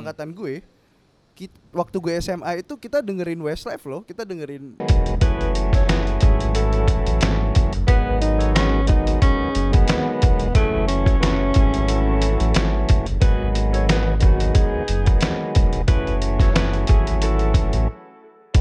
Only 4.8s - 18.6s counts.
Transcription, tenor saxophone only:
7.88 8.18 B3 medium
8.21 8.52 D#4 medium
8.55 8.85 C#4 medium
8.88 9.18 D#4 medium
9.22 9.70 C#4 medium
9.74 10.51 B3 medium
10.56 10.85 A3 loud
10.88 12.51 C#4 medium

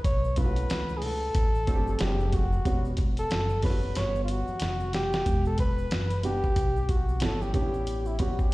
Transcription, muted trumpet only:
0.05 0.40 C#5 loud
0.38 0.99 B4 loud
0.97 1.05 G#4 medium
1.03 2.03 A4 loud
2.01 2.36 G4 medium
2.34 2.90 F#4 loud
3.19 3.61 A4 medium
3.64 3.99 B4 medium
3.97 4.23 C#5 loud
4.24 4.32 F4 medium
4.31 4.94 F#4 loud
4.95 5.43 G4 loud
5.47 5.59 A4 medium
5.60 6.20 B4 loud
6.25 6.91 G4 loud
6.90 7.24 F#4 medium
7.23 7.43 A4 medium
7.42 7.55 G4 medium
7.55 8.08 G4 medium
8.07 8.21 E4 medium
8.20 8.41 F#4 medium
8.39 8.54 G4 medium

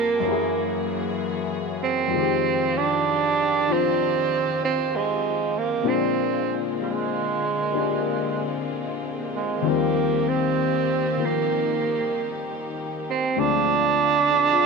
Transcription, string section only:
0.00 0.23 F3 medium
0.00 2.08 A#3 medium
0.00 0.20 C4 medium
0.00 0.21 G4 medium
0.00 0.22 A5 medium
0.24 2.09 C#3 medium
0.24 2.09 E3 medium
0.24 2.09 F#4 medium
0.24 2.09 G#4 medium
2.11 5.80 D#3 medium
2.11 14.65 C4 medium
2.11 3.96 F4 medium
2.11 5.80 G4 medium
3.99 5.82 F4 medium
5.85 9.58 D3 medium
5.85 9.58 G#3 medium
5.85 13.34 A#3 medium
5.85 11.46 F4 medium
9.62 13.33 D#3 medium
9.62 13.33 G4 medium
11.50 13.35 D#4 medium
13.36 14.65 D3 medium
13.36 14.65 F3 medium
13.36 14.65 G#3 medium
13.36 14.65 F4 medium

